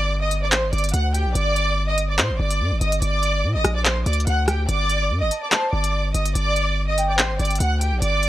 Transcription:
0.00 0.53 G1 loud
0.00 0.18 D5 loud
0.00 0.19 D6 medium
0.00 downlifter medium
0.21 0.37 D#5 medium
0.21 0.38 D#6 medium
0.31 closed hi-hat medium
0.42 0.50 D5 medium
0.42 0.50 D6 medium
0.52 0.64 A1 loud
0.52 0.68 C5 medium
0.52 0.68 C6 medium
0.52 clap loud
0.52 closed hi-hat medium
0.63 0.72 G1 loud
0.73 0.93 G1 loud
0.73 0.89 D5 medium
0.73 0.89 D6 medium
0.73 closed hi-hat soft
0.78 closed hi-hat medium
0.84 closed hi-hat medium
0.89 closed hi-hat medium
0.94 1.27 D2 loud
0.94 1.10 F#5 medium
0.94 1.10 F#6 medium
0.94 closed hi-hat medium
1.14 1.31 G4 medium
1.14 1.30 G5 medium
1.14 closed hi-hat medium
1.26 1.35 A#1 loud
1.35 2.20 G1 loud
1.35 1.85 D5 loud
1.35 1.85 D6 medium
1.35 closed hi-hat medium
1.56 closed hi-hat medium
1.88 2.04 D#5 medium
1.88 2.04 D#6 medium
1.98 closed hi-hat medium
2.09 2.16 D5 medium
2.09 2.17 D6 medium
2.19 2.31 A#2 loud
2.19 2.35 C5 medium
2.19 2.35 C6 medium
2.19 clap loud
2.19 closed hi-hat medium
2.30 2.39 G1 loud
2.39 2.62 G1 loud
2.39 2.79 D5 medium
2.39 2.79 D6 medium
2.51 closed hi-hat medium
2.60 2.73 G2 loud
2.71 2.81 G1 loud
2.81 3.01 G1 loud
2.81 2.97 D#5 medium
2.81 2.98 D#6 medium
2.81 closed hi-hat medium
2.92 closed hi-hat medium
3.02 3.45 G1 loud
3.02 3.52 D5 loud
3.02 3.52 D6 medium
3.02 closed hi-hat medium
3.23 closed hi-hat medium
3.44 3.56 A#2 loud
3.55 3.64 G1 loud
3.55 3.71 D#5 loud
3.55 3.71 D#6 medium
3.64 4.04 A#1 loud
3.64 cross-stick loud
3.64 closed hi-hat medium
3.75 3.83 D5 loud
3.75 3.83 D6 medium
3.85 4.01 C5 medium
3.85 4.02 C6 medium
3.85 clap loud
3.85 closed hi-hat medium
4.06 4.26 D2 loud
4.06 4.22 D5 medium
4.06 4.22 D6 medium
4.06 closed hi-hat medium
4.13 closed hi-hat medium
4.20 closed hi-hat medium
4.27 4.67 D2 loud
4.27 4.43 F#5 loud
4.27 4.43 F#6 medium
4.27 closed hi-hat medium
4.48 4.64 G4 medium
4.48 4.64 G5 medium
4.48 cross-stick medium
4.48 closed hi-hat medium
4.69 5.12 G1 loud
4.69 5.18 D5 loud
4.69 5.19 D6 loud
4.69 closed hi-hat medium
4.89 closed hi-hat medium
5.10 5.23 G2 loud
5.21 5.31 G1 loud
5.21 5.37 D#5 medium
5.21 5.38 D#6 medium
5.31 5.90 A5 medium
5.31 closed hi-hat medium
5.42 5.50 D5 medium
5.42 5.50 D6 medium
5.52 5.68 C5 medium
5.52 5.68 C6 medium
5.52 clap loud
5.52 closed hi-hat medium
5.73 6.13 G1 loud
5.73 6.12 D5 medium
5.73 6.12 D6 medium
5.84 closed hi-hat medium
6.14 6.34 G1 loud
6.14 6.30 D#5 medium
6.14 6.31 D#6 medium
6.14 closed hi-hat medium
6.25 closed hi-hat medium
6.35 7.20 G1 loud
6.35 6.85 D5 loud
6.35 6.85 D6 medium
6.35 closed hi-hat medium
6.56 closed hi-hat medium
6.88 7.04 D#5 loud
6.88 7.04 D#6 medium
6.98 7.57 G5 medium
6.98 closed hi-hat medium
7.09 7.17 D5 medium
7.09 7.17 D6 medium
7.19 7.31 A1 medium
7.19 7.35 C5 medium
7.19 7.35 C6 medium
7.19 clap loud
7.19 closed hi-hat medium
7.30 7.39 G1 loud
7.39 7.59 G1 loud
7.39 7.55 D5 medium
7.39 7.56 D6 medium
7.39 closed hi-hat soft
7.45 closed hi-hat medium
7.51 closed hi-hat medium
7.55 closed hi-hat medium
7.60 7.94 D2 loud
7.60 7.76 F#5 medium
7.60 7.77 F#6 medium
7.60 closed hi-hat medium
7.81 7.98 G4 medium
7.81 7.97 G5 medium
7.81 closed hi-hat medium
7.92 8.01 A#1 loud
8.02 8.28 G1 loud
8.02 8.28 D5 loud
8.02 8.28 D6 loud
8.02 closed hi-hat medium
8.23 closed hi-hat medium

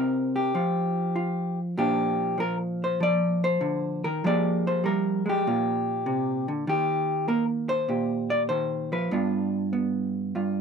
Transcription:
0.00 0.53 C3 medium
0.00 0.54 C4 medium
0.00 0.52 D#4 soft
0.00 0.53 A#4 medium
0.00 0.35 C5 medium
0.36 1.58 G4 medium
0.55 1.78 F3 medium
0.55 1.15 F4 soft
1.16 1.79 F4 medium
1.77 4.21 A#2 medium
1.77 2.37 F3 soft
1.77 4.22 D4 soft
1.77 2.40 G4 medium
2.38 3.00 F3 medium
2.38 2.56 A#4 medium
2.84 3.02 C5 medium
3.00 3.60 F3 medium
3.00 3.44 D5 loud
3.44 4.04 C5 medium
3.61 4.03 D3 medium
4.04 4.23 D#3 medium
4.04 4.23 A#4 medium
4.24 6.06 F3 medium
4.24 4.83 G#3 medium
4.24 7.27 A#3 soft
4.24 5.28 G4 soft
4.24 4.67 D5 loud
4.67 4.85 C5 medium
4.84 5.25 G3 medium
4.84 5.27 A#4 medium
5.26 5.45 G#3 medium
5.26 6.50 G4 medium
5.47 6.66 A#2 medium
5.47 6.70 F4 soft
6.06 6.48 C3 medium
6.48 6.67 D3 medium
6.67 8.48 D#3 medium
6.67 7.28 G4 medium
7.28 8.92 A#3 medium
7.28 7.44 A#4 medium
7.69 8.30 C5 loud
7.89 9.09 A#2 medium
7.89 9.13 G4 soft
8.30 8.42 D5 medium
8.49 8.92 D#3 medium
8.49 8.92 C5 loud
8.92 9.11 F3 medium
8.92 10.60 B4 medium
9.11 10.34 G2 medium
9.11 9.72 B3 soft
9.11 10.60 D4 soft
9.11 10.34 F4 medium
9.73 10.60 B3 medium
10.35 10.60 G2 medium
10.35 10.60 F4 soft

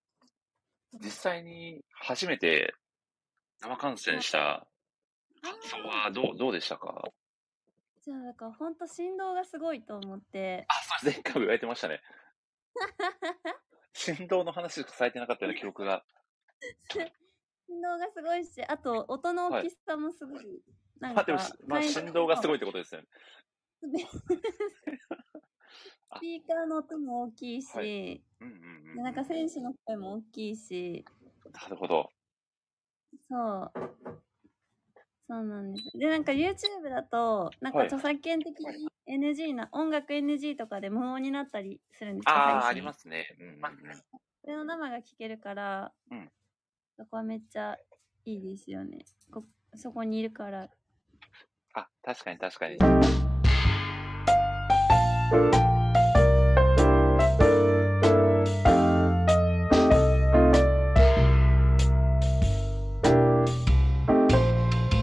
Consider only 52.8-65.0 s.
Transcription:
52.80 53.60 C2 medium
52.80 53.00 A3 medium
52.80 53.00 C4 medium
52.80 53.00 D#4 medium
52.80 53.01 G4 medium
52.80 mid tom medium
53.02 snare medium
53.44 kick medium
53.44 crash medium
53.64 54.86 G1 medium
53.64 kick soft
54.27 54.67 F5 medium
54.27 closed hi-hat medium
54.70 54.89 G5 medium
54.70 open hi-hat soft
54.90 55.49 A#1 medium
54.90 55.93 F5 medium
54.90 55.54 A5 loud
54.90 kick soft
54.90 open hi-hat soft
55.31 55.50 A#3 medium
55.31 55.51 D4 medium
55.31 55.51 F4 medium
55.31 55.51 A4 medium
55.53 56.11 A#1 medium
55.53 55.92 G5 medium
55.53 cross-stick medium
55.53 closed hi-hat medium
55.95 56.14 F5 medium
55.95 open hi-hat soft
56.15 57.36 C2 medium
56.15 57.38 A#4 medium
56.15 56.54 D5 medium
56.15 kick soft
56.15 open hi-hat soft
56.57 57.22 C5 medium
56.77 57.15 A#3 medium
56.77 57.16 D4 medium
56.77 57.16 E4 medium
56.77 57.17 G4 medium
56.77 closed hi-hat medium
57.19 57.24 E5 medium
57.19 open hi-hat soft
57.39 58.62 G2 medium
57.39 57.78 A#3 medium
57.39 57.78 D4 medium
57.39 57.79 E4 medium
57.39 57.79 A4 medium
57.39 57.99 D5 medium
57.39 kick soft
57.39 open hi-hat soft
57.44 58.64 A#4 medium
58.02 58.41 A#3 medium
58.02 58.41 D4 medium
58.02 58.41 E4 medium
58.02 58.41 A4 medium
58.02 58.68 E5 medium
58.02 cross-stick medium
58.02 closed hi-hat medium
58.46 open hi-hat soft
58.65 59.67 F2 medium
58.65 59.03 A3 medium
58.65 59.04 C4 medium
58.65 59.04 D#4 medium
58.65 59.04 G4 medium
58.65 59.30 F5 medium
58.65 kick soft
58.65 open hi-hat soft
58.69 59.89 A4 medium
59.28 59.89 D#5 medium
59.28 closed hi-hat medium
59.70 59.90 E2 medium
59.70 59.89 A3 medium
59.70 59.89 C4 medium
59.70 59.89 D#4 medium
59.70 59.90 G4 medium
59.70 snare soft
59.90 61.13 C2 medium
59.90 61.14 A4 medium
59.90 60.55 D#5 medium
59.90 kick soft
59.90 open hi-hat soft
60.32 60.51 A3 medium
60.32 60.52 C4 medium
60.32 60.52 D#4 medium
60.32 60.52 F4 medium
60.53 60.97 D5 medium
60.53 cross-stick medium
60.53 closed hi-hat medium
60.96 63.02 A#4 medium
60.96 63.00 E5 medium
60.96 kick medium
60.96 crash medium
61.17 62.38 C2 medium
61.79 closed hi-hat medium
62.22 open hi-hat soft
62.42 63.01 G1 medium
62.42 kick soft
62.42 open hi-hat soft
63.03 63.63 E1 medium
63.03 63.42 A#3 medium
63.03 63.42 D4 medium
63.03 63.43 E4 medium
63.03 63.43 G4 medium
63.03 cross-stick medium
63.03 closed hi-hat medium
63.47 open hi-hat soft
63.67 64.06 C2 medium
63.67 kick soft
63.67 ride medium
64.08 64.27 A3 medium
64.08 64.27 C4 medium
64.08 64.27 D#4 medium
64.08 64.28 G4 medium
64.08 muted upright bass stroke soft
64.29 64.90 A#1 medium
64.29 65.02 C5 medium
64.29 kick soft
64.29 hi-hat pedal medium
64.29 ride medium
64.72 ride soft
64.91 65.02 A1 medium
64.91 kick soft
64.91 ride medium

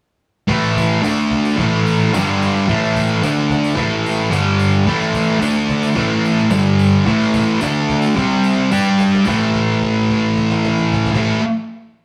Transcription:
0.48 1.02 A2 medium
0.48 1.02 E3 loud
0.48 1.02 A3 loud
0.48 cajon bass loud
0.63 tambourine soft
0.76 cajon bass medium
0.76 tambourine medium
1.02 1.56 D3 loud
1.02 1.57 A3 medium
1.02 1.57 D4 loud
1.02 cajon slap loud
1.02 tambourine medium
1.31 cajon bass medium
1.31 tambourine soft
1.45 tambourine medium
1.57 2.14 A2 medium
1.57 2.15 E3 loud
1.57 2.13 A3 loud
1.57 cajon bass loud
1.86 tambourine medium
2.14 2.67 G2 loud
2.14 2.67 D3 loud
2.14 2.68 G3 loud
2.14 cajon slap loud
2.14 tambourine loud
2.42 tambourine medium
2.68 3.22 A2 loud
2.68 3.22 E3 loud
2.68 3.22 A3 loud
2.68 cajon bass loud
2.84 tambourine soft
2.95 cajon bass medium
2.95 tambourine medium
3.22 3.75 D3 loud
3.22 3.76 A3 medium
3.22 3.77 D4 loud
3.22 cajon slap loud
3.22 tambourine medium
3.50 cajon bass medium
3.50 tambourine soft
3.64 tambourine medium
3.75 4.30 A2 loud
3.75 4.31 E3 medium
3.75 4.31 A3 loud
3.75 cajon bass loud
4.06 tambourine medium
4.30 4.85 G2 medium
4.30 4.85 D3 loud
4.30 4.85 G3 loud
4.30 cajon slap loud
4.30 tambourine medium
4.59 tambourine medium
4.87 5.39 A2 medium
4.87 5.40 E3 loud
4.87 5.40 A3 loud
4.87 cajon bass loud
5.01 tambourine soft
5.14 cajon bass medium
5.14 tambourine medium
5.40 5.95 D3 medium
5.40 5.95 A3 loud
5.40 5.96 D4 loud
5.40 cajon slap loud
5.40 tambourine medium
5.69 cajon bass medium
5.69 tambourine soft
5.83 tambourine medium
5.95 6.50 A2 medium
5.95 6.50 E3 loud
5.95 6.51 A3 loud
5.95 cajon bass loud
6.25 tambourine medium
6.38 tambourine soft
6.50 7.05 G2 loud
6.50 7.05 D3 loud
6.50 7.06 G3 loud
6.50 cajon slap loud
6.50 tambourine medium
6.79 tambourine medium
6.93 tambourine soft
7.05 7.60 A2 loud
7.05 7.61 E3 medium
7.05 7.61 A3 loud
7.05 cajon bass loud
7.21 tambourine soft
7.34 cajon bass medium
7.34 tambourine medium
7.61 8.15 D3 loud
7.61 8.16 A3 loud
7.61 8.16 D4 medium
7.61 cajon slap loud
7.61 tambourine medium
7.89 cajon bass medium
8.02 tambourine medium
8.16 8.70 C3 loud
8.16 8.70 G3 medium
8.16 8.71 C4 loud
8.16 cajon bass loud
8.16 tambourine soft
8.30 tambourine soft
8.44 tambourine medium
8.71 9.25 G3 loud
8.71 9.26 D4 medium
8.71 9.26 G4 loud
8.71 cajon slap medium
8.71 tambourine medium
8.85 tambourine soft
8.99 cajon slap medium
8.99 tambourine medium
9.15 cajon slap loud
9.24 11.11 A2 medium
9.24 11.14 E3 loud
9.24 cajon bass loud
9.24 tambourine medium
9.29 11.15 A3 medium
9.54 cajon bass medium
9.82 cajon bass medium
10.09 cajon bass medium
10.37 cajon bass medium
10.51 cajon slap medium
10.64 cajon slap medium
10.78 cajon slap medium
10.92 cajon bass loud
11.06 cajon bass medium
11.12 11.38 A2 medium
11.12 11.39 E3 loud
11.12 cajon bass loud
11.12 cajon slap loud
11.16 11.40 A3 loud

